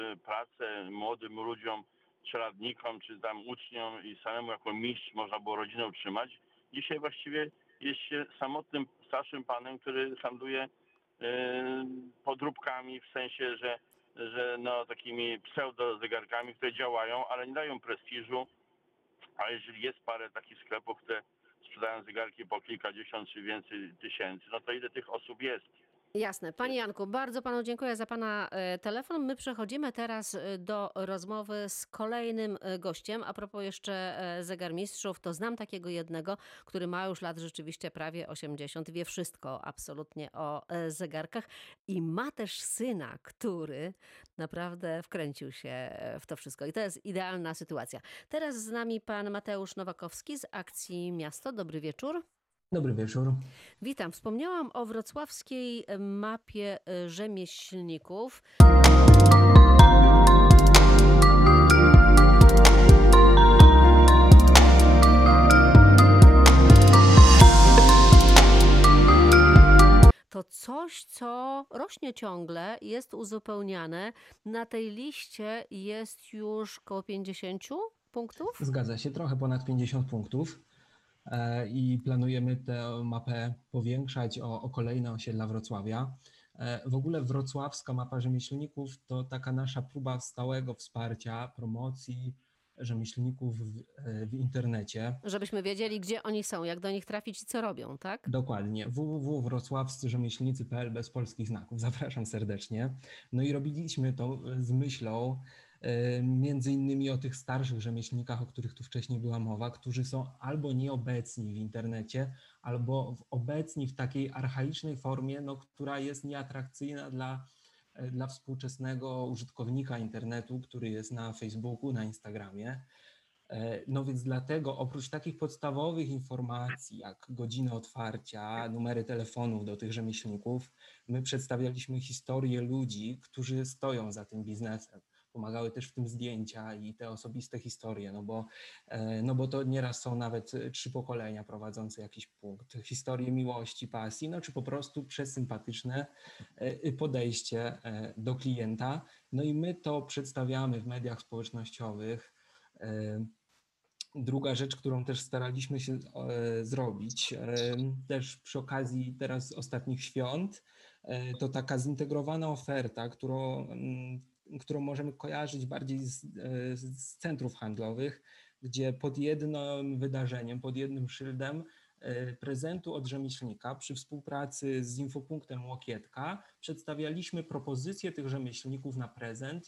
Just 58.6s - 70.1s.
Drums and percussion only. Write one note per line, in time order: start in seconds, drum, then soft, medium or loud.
58.60 kick loud
58.60 closed hi-hat medium
58.84 clap loud
58.84 closed hi-hat medium
59.08 kick loud
59.08 closed hi-hat medium
59.14 closed hi-hat medium
59.20 closed hi-hat medium
59.26 closed hi-hat medium
59.32 closed hi-hat medium
59.56 kick medium
59.79 kick loud
59.79 closed hi-hat medium
60.27 closed hi-hat medium
60.51 kick loud
60.51 closed hi-hat medium
60.59 closed hi-hat medium
60.67 closed hi-hat soft
60.75 clap loud
60.75 closed hi-hat medium
60.99 closed hi-hat medium
61.22 closed hi-hat medium
61.70 closed hi-hat medium
61.94 kick medium
62.17 closed hi-hat medium
62.41 kick medium
62.41 closed hi-hat medium
62.49 closed hi-hat medium
62.57 closed hi-hat soft
62.65 clap loud
62.65 closed hi-hat medium
62.89 kick loud
62.89 closed hi-hat medium
63.13 closed hi-hat medium
63.60 kick loud
63.60 closed hi-hat medium
64.08 closed hi-hat medium
64.32 kick loud
64.32 closed hi-hat medium
64.40 closed hi-hat medium
64.48 closed hi-hat soft
64.56 clap loud
64.56 closed hi-hat medium
64.80 closed hi-hat medium
65.03 closed hi-hat medium
65.51 closed hi-hat medium
65.75 kick medium
65.98 closed hi-hat medium
66.22 kick loud
66.22 closed hi-hat medium
66.46 clap loud
66.46 closed hi-hat medium
66.70 kick medium
66.70 closed hi-hat medium
66.76 closed hi-hat medium
66.82 closed hi-hat medium
66.88 closed hi-hat medium
66.94 closed hi-hat medium
67.18 kick medium
67.41 kick loud
67.41 closed hi-hat medium
67.78 cross-stick loud
67.89 closed hi-hat medium
68.13 kick loud
68.13 closed hi-hat medium
68.21 closed hi-hat medium
68.29 closed hi-hat soft
68.37 clap loud
68.37 closed hi-hat medium
68.61 closed hi-hat medium
68.84 closed hi-hat medium
69.32 closed hi-hat medium
69.56 kick medium
69.79 closed hi-hat medium
70.03 kick loud
70.03 closed hi-hat medium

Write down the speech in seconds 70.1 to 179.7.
To coś, co rośnie ciągle, jest uzupełniane. Na tej liście jest już około 50 punktów. Zgadza się, trochę ponad 50 punktów e, i planujemy tę mapę powiększać o, o kolejne osiedla Wrocławia. E, W ogóle wrocławska mapa rzemieślników to taka nasza próba stałego wsparcia, promocji rzemieślników w, e, w internecie. Żebyśmy wiedzieli, gdzie oni są, jak do nich trafić i co robią, tak? Dokładnie. www.wrocławscy-rzemieślnicy.pl bez polskich znaków. Zapraszam serdecznie. No i robiliśmy to z myślą e, między innymi o tych starszych rzemieślnikach, o których tu wcześniej była mowa, którzy są albo nieobecni w internecie, albo obecni w takiej archaicznej formie, no, która jest nieatrakcyjna dla, e, dla współczesnego użytkownika internetu, który jest na Facebooku, na Instagramie. E, No więc dlatego oprócz takich podstawowych informacji jak godziny otwarcia, numery telefonów do tych rzemieślników, my przedstawialiśmy historię ludzi, którzy stoją za tym biznesem. Pomagały też w tym zdjęcia i te osobiste historie, no bo, e, no bo to nieraz są nawet e, trzy pokolenia prowadzące jakiś punkt. Historie miłości, pasji, no czy po prostu przesympatyczne e, podejście e, do klienta. No i my to przedstawiamy w mediach społecznościowych. Druga rzecz, którą też staraliśmy się zrobić, też przy okazji teraz ostatnich świąt, to taka zintegrowana oferta, którą, mm, którą możemy kojarzyć bardziej z, e, z centrów handlowych, gdzie pod jednym wydarzeniem, pod jednym szyldem e, prezentu od rzemieślnika przy współpracy z infopunktem Łokietka przedstawialiśmy propozycje tych rzemieślników na prezent